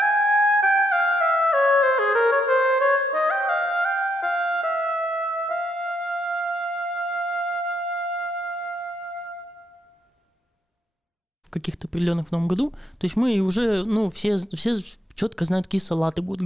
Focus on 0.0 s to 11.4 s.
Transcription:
0, 0, Header, 1, 2, 480
1, 0, Start_track
1, 0, Key_signature, -4, "minor"
1, 0, Tempo, 605449
1, 959, Time_signature, 3, 2, 24, 8
1, 1443, Tempo, 657174
1, 2403, Tempo, 710900
1, 2883, Tempo, 781250
1, 3363, Tempo, 878477
1, 4803, Tempo, 859599
1, 7133, End_track
2, 0, Start_track
2, 0, Title_t, "Oboe"
2, 0, Program_c, 0, 68
2, 13, Note_on_c, 0, 80, 100
2, 489, Note_off_c, 0, 80, 0
2, 496, Note_on_c, 0, 79, 104
2, 730, Note_on_c, 0, 77, 83
2, 742, Note_off_c, 0, 79, 0
2, 959, Note_on_c, 0, 76, 82
2, 971, Note_off_c, 0, 77, 0
2, 1213, Note_on_c, 0, 73, 87
2, 1225, Note_off_c, 0, 76, 0
2, 1450, Note_on_c, 0, 72, 74
2, 1461, Note_off_c, 0, 73, 0
2, 1565, Note_on_c, 0, 68, 69
2, 1576, Note_off_c, 0, 72, 0
2, 1678, Note_off_c, 0, 68, 0
2, 1682, Note_on_c, 0, 70, 70
2, 1795, Note_off_c, 0, 70, 0
2, 1807, Note_on_c, 0, 73, 70
2, 1858, Note_off_c, 0, 73, 0
2, 1927, Note_on_c, 0, 72, 77
2, 2160, Note_off_c, 0, 72, 0
2, 2165, Note_on_c, 0, 73, 77
2, 2274, Note_off_c, 0, 73, 0
2, 2408, Note_on_c, 0, 75, 73
2, 2520, Note_on_c, 0, 79, 66
2, 2530, Note_off_c, 0, 75, 0
2, 2640, Note_on_c, 0, 77, 71
2, 2650, Note_off_c, 0, 79, 0
2, 2886, Note_on_c, 0, 79, 72
2, 2895, Note_off_c, 0, 77, 0
2, 3112, Note_off_c, 0, 79, 0
2, 3116, Note_on_c, 0, 77, 62
2, 3358, Note_off_c, 0, 77, 0
2, 3367, Note_on_c, 0, 76, 65
2, 3832, Note_off_c, 0, 76, 0
2, 3840, Note_on_c, 0, 77, 57
2, 6014, Note_off_c, 0, 77, 0
2, 7133, End_track
0, 0, End_of_file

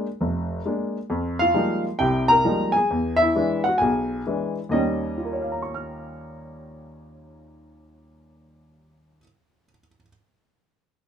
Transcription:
0, 0, Header, 1, 2, 480
1, 0, Start_track
1, 0, Tempo, 451467
1, 1163, Time_signature, 4, 2, 24, 8
1, 11776, End_track
2, 0, Start_track
2, 0, Title_t, "Grand piano"
2, 0, Program_c, 0, 0
2, 220, Note_on_c, 0, 29, 62
2, 629, Note_off_c, 0, 29, 0
2, 697, Note_on_c, 0, 56, 50
2, 700, Note_on_c, 0, 58, 42
2, 707, Note_on_c, 0, 62, 53
2, 1027, Note_off_c, 0, 56, 0
2, 1028, Note_off_c, 0, 58, 0
2, 1032, Note_off_c, 0, 62, 0
2, 1167, Note_on_c, 0, 41, 62
2, 1482, Note_on_c, 0, 77, 100
2, 1504, Note_on_c, 0, 65, 71
2, 1582, Note_off_c, 0, 41, 0
2, 1639, Note_on_c, 0, 53, 51
2, 1640, Note_on_c, 0, 55, 45
2, 1643, Note_on_c, 0, 56, 46
2, 1645, Note_on_c, 0, 63, 54
2, 1646, Note_on_c, 0, 58, 44
2, 1928, Note_off_c, 0, 77, 0
2, 1940, Note_off_c, 0, 65, 0
2, 1977, Note_off_c, 0, 53, 0
2, 1978, Note_off_c, 0, 55, 0
2, 1979, Note_off_c, 0, 56, 0
2, 1980, Note_off_c, 0, 63, 0
2, 1981, Note_off_c, 0, 58, 0
2, 2113, Note_on_c, 0, 79, 91
2, 2125, Note_on_c, 0, 48, 64
2, 2132, Note_on_c, 0, 36, 59
2, 2133, Note_on_c, 0, 67, 69
2, 2426, Note_off_c, 0, 67, 0
2, 2427, Note_on_c, 0, 82, 104
2, 2448, Note_off_c, 0, 79, 0
2, 2459, Note_on_c, 0, 70, 66
2, 2540, Note_off_c, 0, 48, 0
2, 2544, Note_off_c, 0, 36, 0
2, 2602, Note_on_c, 0, 53, 47
2, 2605, Note_on_c, 0, 55, 45
2, 2605, Note_on_c, 0, 56, 43
2, 2605, Note_on_c, 0, 58, 43
2, 2606, Note_on_c, 0, 63, 49
2, 2894, Note_on_c, 0, 80, 79
2, 2898, Note_off_c, 0, 70, 0
2, 2929, Note_off_c, 0, 82, 0
2, 2938, Note_off_c, 0, 53, 0
2, 2940, Note_off_c, 0, 55, 0
2, 2940, Note_off_c, 0, 56, 0
2, 2940, Note_off_c, 0, 58, 0
2, 2940, Note_off_c, 0, 63, 0
2, 2941, Note_on_c, 0, 68, 68
2, 3090, Note_on_c, 0, 40, 61
2, 3353, Note_off_c, 0, 80, 0
2, 3365, Note_on_c, 0, 76, 97
2, 3378, Note_off_c, 0, 68, 0
2, 3425, Note_on_c, 0, 64, 64
2, 3503, Note_off_c, 0, 40, 0
2, 3567, Note_on_c, 0, 56, 49
2, 3568, Note_on_c, 0, 52, 54
2, 3574, Note_on_c, 0, 62, 58
2, 3828, Note_off_c, 0, 76, 0
2, 3860, Note_off_c, 0, 64, 0
2, 3869, Note_on_c, 0, 78, 80
2, 3901, Note_off_c, 0, 52, 0
2, 3901, Note_off_c, 0, 56, 0
2, 3904, Note_off_c, 0, 62, 0
2, 3920, Note_on_c, 0, 66, 54
2, 4018, Note_on_c, 0, 80, 72
2, 4023, Note_off_c, 0, 78, 0
2, 4050, Note_off_c, 0, 66, 0
2, 4052, Note_on_c, 0, 35, 64
2, 4066, Note_on_c, 0, 68, 55
2, 4464, Note_off_c, 0, 35, 0
2, 4536, Note_on_c, 0, 52, 46
2, 4544, Note_on_c, 0, 56, 39
2, 4546, Note_on_c, 0, 62, 49
2, 4788, Note_off_c, 0, 80, 0
2, 4812, Note_off_c, 0, 68, 0
2, 4865, Note_off_c, 0, 52, 0
2, 4869, Note_off_c, 0, 56, 0
2, 4870, Note_off_c, 0, 62, 0
2, 4990, Note_on_c, 0, 39, 57
2, 5003, Note_on_c, 0, 51, 52
2, 5013, Note_on_c, 0, 75, 71
2, 5017, Note_on_c, 0, 55, 54
2, 5029, Note_on_c, 0, 61, 64
2, 5503, Note_on_c, 0, 65, 38
2, 5580, Note_on_c, 0, 70, 35
2, 5668, Note_on_c, 0, 73, 37
2, 5761, Note_on_c, 0, 77, 34
2, 5867, Note_on_c, 0, 82, 33
2, 5980, Note_on_c, 0, 85, 34
2, 6107, Note_on_c, 0, 89, 29
2, 9747, Note_off_c, 0, 75, 0
2, 9766, Note_off_c, 0, 39, 0
2, 9779, Note_off_c, 0, 51, 0
2, 9793, Note_off_c, 0, 55, 0
2, 9806, Note_off_c, 0, 61, 0
2, 10237, Note_off_c, 0, 65, 0
2, 10314, Note_off_c, 0, 70, 0
2, 10402, Note_off_c, 0, 73, 0
2, 10495, Note_off_c, 0, 77, 0
2, 10587, Note_off_c, 0, 82, 0
2, 10644, Note_off_c, 0, 85, 0
2, 10707, Note_off_c, 0, 89, 0
2, 11776, End_track
0, 0, End_of_file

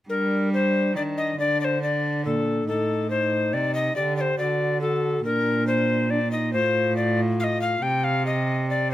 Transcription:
0, 0, Header, 1, 4, 480
1, 0, Start_track
1, 0, Key_signature, -2, "minor"
1, 0, Tempo, 430108
1, 102, Time_signature, 3, 2, 24, 8
1, 9973, End_track
2, 0, Start_track
2, 0, Title_t, "Recorder"
2, 0, Program_c, 0, 74
2, 105, Note_on_c, 0, 70, 74
2, 551, Note_off_c, 0, 70, 0
2, 597, Note_on_c, 0, 72, 79
2, 1062, Note_off_c, 0, 72, 0
2, 1072, Note_on_c, 0, 74, 80
2, 1139, Note_off_c, 0, 74, 0
2, 1312, Note_on_c, 0, 75, 83
2, 1545, Note_off_c, 0, 75, 0
2, 1556, Note_on_c, 0, 74, 89
2, 1787, Note_off_c, 0, 74, 0
2, 1797, Note_on_c, 0, 74, 71
2, 1835, Note_on_c, 0, 72, 77
2, 1847, Note_off_c, 0, 74, 0
2, 2028, Note_off_c, 0, 72, 0
2, 2038, Note_on_c, 0, 74, 69
2, 2503, Note_off_c, 0, 74, 0
2, 2509, Note_on_c, 0, 69, 80
2, 2978, Note_off_c, 0, 69, 0
2, 2993, Note_on_c, 0, 69, 76
2, 3456, Note_off_c, 0, 69, 0
2, 3463, Note_on_c, 0, 72, 76
2, 3943, Note_on_c, 0, 74, 84
2, 3960, Note_off_c, 0, 72, 0
2, 4175, Note_off_c, 0, 74, 0
2, 4182, Note_on_c, 0, 75, 85
2, 4412, Note_off_c, 0, 75, 0
2, 4418, Note_on_c, 0, 74, 85
2, 4642, Note_off_c, 0, 74, 0
2, 4648, Note_on_c, 0, 74, 70
2, 4696, Note_on_c, 0, 72, 76
2, 4708, Note_off_c, 0, 74, 0
2, 4886, Note_off_c, 0, 72, 0
2, 4892, Note_on_c, 0, 74, 71
2, 5361, Note_off_c, 0, 74, 0
2, 5367, Note_on_c, 0, 69, 81
2, 5841, Note_off_c, 0, 69, 0
2, 5853, Note_on_c, 0, 70, 86
2, 6324, Note_off_c, 0, 70, 0
2, 6330, Note_on_c, 0, 72, 80
2, 6811, Note_on_c, 0, 74, 87
2, 6828, Note_off_c, 0, 72, 0
2, 7042, Note_off_c, 0, 74, 0
2, 7049, Note_on_c, 0, 75, 84
2, 7281, Note_off_c, 0, 75, 0
2, 7288, Note_on_c, 0, 72, 82
2, 7761, Note_off_c, 0, 72, 0
2, 7774, Note_on_c, 0, 74, 80
2, 8039, Note_off_c, 0, 74, 0
2, 8255, Note_on_c, 0, 77, 86
2, 8302, Note_on_c, 0, 75, 94
2, 8313, Note_off_c, 0, 77, 0
2, 8490, Note_off_c, 0, 75, 0
2, 8498, Note_on_c, 0, 77, 88
2, 8732, Note_on_c, 0, 79, 91
2, 8749, Note_off_c, 0, 77, 0
2, 8973, Note_on_c, 0, 77, 103
2, 8989, Note_off_c, 0, 79, 0
2, 9215, Note_off_c, 0, 77, 0
2, 9224, Note_on_c, 0, 75, 81
2, 9694, Note_off_c, 0, 75, 0
2, 9707, Note_on_c, 0, 74, 80
2, 9941, Note_off_c, 0, 74, 0
2, 9973, End_track
3, 0, Start_track
3, 0, Title_t, "Trombone"
3, 0, Program_c, 1, 57
3, 97, Note_on_c, 1, 62, 52
3, 1017, Note_off_c, 1, 62, 0
3, 1063, Note_on_c, 1, 62, 58
3, 1536, Note_off_c, 1, 62, 0
3, 1549, Note_on_c, 1, 62, 61
3, 2019, Note_off_c, 1, 62, 0
3, 2033, Note_on_c, 1, 62, 49
3, 2500, Note_off_c, 1, 62, 0
3, 2510, Note_on_c, 1, 62, 64
3, 2988, Note_on_c, 1, 63, 61
3, 3004, Note_off_c, 1, 62, 0
3, 3459, Note_off_c, 1, 63, 0
3, 3465, Note_on_c, 1, 63, 59
3, 4404, Note_off_c, 1, 63, 0
3, 4425, Note_on_c, 1, 67, 61
3, 4901, Note_on_c, 1, 66, 56
3, 4917, Note_off_c, 1, 67, 0
3, 5369, Note_off_c, 1, 66, 0
3, 5375, Note_on_c, 1, 66, 65
3, 5845, Note_off_c, 1, 66, 0
3, 5852, Note_on_c, 1, 62, 54
3, 6767, Note_off_c, 1, 62, 0
3, 6811, Note_on_c, 1, 62, 65
3, 6920, Note_off_c, 1, 62, 0
3, 7054, Note_on_c, 1, 63, 60
3, 7289, Note_off_c, 1, 63, 0
3, 7299, Note_on_c, 1, 65, 69
3, 8708, Note_off_c, 1, 65, 0
3, 8732, Note_on_c, 1, 67, 61
3, 9205, Note_off_c, 1, 67, 0
3, 9217, Note_on_c, 1, 67, 61
3, 9973, Note_off_c, 1, 67, 0
3, 9973, End_track
4, 0, Start_track
4, 0, Title_t, "Cello"
4, 0, Program_c, 2, 42
4, 99, Note_on_c, 2, 55, 63
4, 1062, Note_on_c, 2, 51, 53
4, 1079, Note_off_c, 2, 55, 0
4, 1540, Note_off_c, 2, 51, 0
4, 1546, Note_on_c, 2, 50, 60
4, 2515, Note_on_c, 2, 46, 55
4, 2532, Note_off_c, 2, 50, 0
4, 2981, Note_off_c, 2, 46, 0
4, 2987, Note_on_c, 2, 45, 65
4, 3943, Note_on_c, 2, 48, 56
4, 3959, Note_off_c, 2, 45, 0
4, 4414, Note_off_c, 2, 48, 0
4, 4420, Note_on_c, 2, 50, 56
4, 4891, Note_off_c, 2, 50, 0
4, 4898, Note_on_c, 2, 50, 55
4, 5836, Note_off_c, 2, 50, 0
4, 5854, Note_on_c, 2, 46, 76
4, 7291, Note_on_c, 2, 45, 76
4, 7308, Note_off_c, 2, 46, 0
4, 8730, Note_off_c, 2, 45, 0
4, 8737, Note_on_c, 2, 48, 70
4, 9973, Note_off_c, 2, 48, 0
4, 9973, End_track
0, 0, End_of_file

